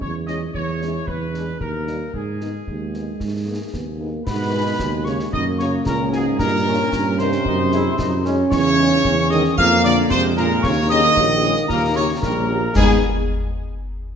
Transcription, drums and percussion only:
0.01 concert bass drum
0.28 snare
0.55 concert bass drum
0.82 snare
1.08 concert bass drum
1.34 snare
1.61 concert bass drum
1.87 snare
2.14 concert bass drum
2.41 snare
2.67 concert bass drum
2.94 snare
3.20 concert bass drum, snare
3.74 concert bass drum, snare
4.27 concert bass drum, snare, crash
4.79 concert bass drum, snare
5.06 snare
5.20 snare
5.33 concert bass drum
5.60 snare
5.86 concert bass drum, snare
6.13 snare
6.39 concert bass drum, snare
6.92 concert bass drum, snare
7.19 snare
7.32 snare
7.45 concert bass drum
7.72 snare
7.99 concert bass drum, snare
8.25 snare
8.52 concert bass drum, snare, crash
9.05 concert bass drum, snare
9.31 snare
9.45 snare
9.58 concert bass drum
9.85 snare
10.11 concert bass drum, snare
10.37 snare
10.64 concert bass drum, snare
11.17 concert bass drum, snare
11.43 snare
11.57 snare
11.70 concert bass drum, snare
12.23 concert bass drum, snare
12.75 concert bass drum, snare, crash

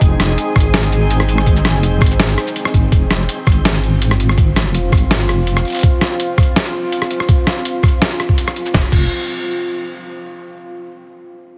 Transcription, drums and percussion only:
0.01 kick, closed hi-hat
0.20 cross-stick, snare, closed hi-hat
0.38 closed hi-hat
0.56 kick, cross-stick, closed hi-hat
0.60 closed hi-hat
0.74 snare, closed hi-hat
0.92 closed hi-hat, shaker
1.10 closed hi-hat, shaker
1.20 cross-stick
1.29 closed hi-hat, shaker
1.38 cross-stick
1.47 kick, closed hi-hat
1.56 shaker
1.65 cross-stick, snare, closed hi-hat
1.83 closed hi-hat
2.01 kick, cross-stick, closed hi-hat
2.06 closed hi-hat
2.11 shaker
2.20 snare, closed hi-hat
2.38 cross-stick, closed hi-hat
2.47 shaker
2.56 closed hi-hat
2.65 cross-stick
2.74 kick, closed hi-hat
2.92 kick, closed hi-hat
3.11 cross-stick, snare, closed hi-hat, shaker
3.29 closed hi-hat
3.47 kick, cross-stick, closed hi-hat
3.52 closed hi-hat
3.65 snare, closed hi-hat
3.75 shaker
3.84 closed hi-hat
4.02 closed hi-hat
4.11 cross-stick
4.20 closed hi-hat
4.29 cross-stick
4.38 kick, closed hi-hat
4.56 cross-stick, snare, closed hi-hat, shaker
4.75 closed hi-hat
4.92 kick, cross-stick, closed hi-hat
4.97 closed hi-hat
5.11 snare, closed hi-hat
5.29 cross-stick, closed hi-hat
5.47 closed hi-hat
5.57 cross-stick, shaker
5.65 closed hi-hat
5.68 closed hi-hat
5.70 closed hi-hat
5.72 closed hi-hat
5.75 closed hi-hat, shaker
5.77 closed hi-hat
5.79 closed hi-hat
5.81 kick, closed hi-hat
5.83 closed hi-hat
6.01 cross-stick, snare, closed hi-hat, shaker
6.20 closed hi-hat
6.38 kick, cross-stick, closed hi-hat
6.43 closed hi-hat
6.56 snare, closed hi-hat
6.66 shaker
6.92 closed hi-hat
7.02 cross-stick
7.11 closed hi-hat
7.20 cross-stick
7.29 kick, closed hi-hat
7.47 cross-stick, snare, closed hi-hat, shaker
7.65 closed hi-hat
7.83 kick, cross-stick, closed hi-hat
7.88 closed hi-hat
8.02 snare, closed hi-hat
8.20 cross-stick, closed hi-hat
8.29 kick
8.38 closed hi-hat
8.48 cross-stick, shaker
8.56 closed hi-hat
8.66 shaker
8.74 kick, snare
8.92 kick, crash

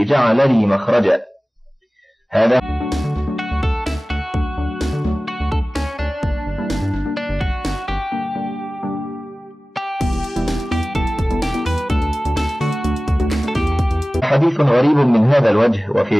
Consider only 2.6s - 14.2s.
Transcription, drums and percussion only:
2.92 snare
3.63 kick
3.87 snare
4.34 kick
4.81 snare
5.52 kick
5.76 snare
6.23 kick
6.70 snare
7.41 kick
7.65 snare
10.01 kick, closed hi-hat, crash
10.13 closed hi-hat
10.24 closed hi-hat
10.36 closed hi-hat
10.48 snare, closed hi-hat
10.60 closed hi-hat
10.72 open hi-hat
10.83 closed hi-hat
10.95 kick, closed hi-hat
11.07 closed hi-hat
11.19 kick, closed hi-hat
11.31 closed hi-hat
11.42 snare, closed hi-hat
11.54 closed hi-hat
11.66 open hi-hat
11.78 closed hi-hat
11.90 kick, closed hi-hat
12.02 closed hi-hat
12.13 closed hi-hat
12.25 closed hi-hat
12.37 snare, closed hi-hat
12.49 closed hi-hat
12.61 open hi-hat
12.72 closed hi-hat
12.84 closed hi-hat
12.96 closed hi-hat
13.08 kick, closed hi-hat
13.20 closed hi-hat
13.31 snare, clap, closed hi-hat
13.43 closed hi-hat
13.55 kick, open hi-hat
13.67 closed hi-hat
13.79 kick, closed hi-hat
13.91 closed hi-hat
14.02 closed hi-hat
14.14 closed hi-hat

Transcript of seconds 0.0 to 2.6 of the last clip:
جعل لي مخرجا. هذا